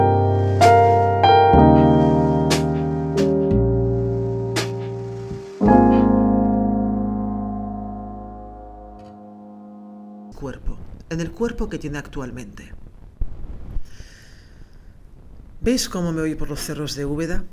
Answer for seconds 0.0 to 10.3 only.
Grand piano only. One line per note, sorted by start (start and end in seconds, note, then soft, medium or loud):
0.00 1.54 C3 soft
0.00 1.55 G3 soft
0.00 1.55 A#3 soft
0.00 1.55 C4 soft
0.00 1.55 D#4 soft
0.00 0.58 A#4 medium
0.00 0.64 G5 medium
0.61 1.22 A#4 medium
0.61 1.20 F5 medium
1.23 4.52 G5 medium
1.28 4.55 A#4 medium
1.53 5.67 C#3 soft
1.53 3.14 G3 soft
1.53 5.65 A#3 soft
1.58 5.69 D#4 soft
3.16 5.66 G3 soft
3.16 5.68 C#4 soft
5.61 8.93 G#2 soft
5.61 8.95 G#3 soft
5.67 8.99 A#3 soft
5.67 9.02 C4 soft
5.67 8.96 G#5 medium
5.72 9.04 F4 medium